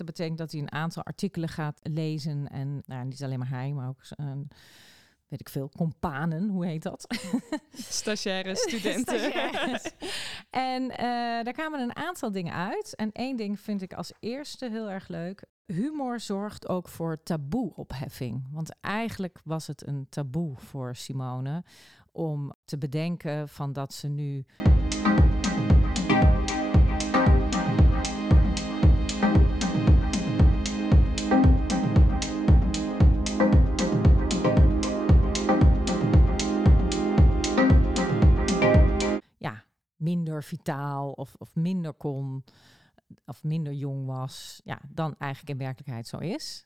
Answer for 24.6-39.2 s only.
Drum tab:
HH |--x---x---x---x-|--x---x---x---x-|--x---x---x---x-|--x---x---x---x-|
T1 |---o--o---o-----|---o--o--o---o--|---o--o---o-----|---o--o--o---o--|
T2 |-------o---o----|-------o--------|-------o---o----|-------o--------|
BD |o---o---o---o---|o---o---o---o---|o---o---o---o---|o---o---o---o---|

HH |--x---x---x---x-|--x---x---x---x-|--x---x---x---x-|
T1 |---o--o---o-----|---o--o--o---o--|---o--o---o-----|
T2 |-------o---o----|-------o--------|-------o---o----|
BD |o---o---o---o---|o---o---o---o---|o---o---o---o---|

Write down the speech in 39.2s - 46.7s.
ja, minder vitaal of, of minder kon of minder jong was, ja, dan eigenlijk in werkelijkheid zo is.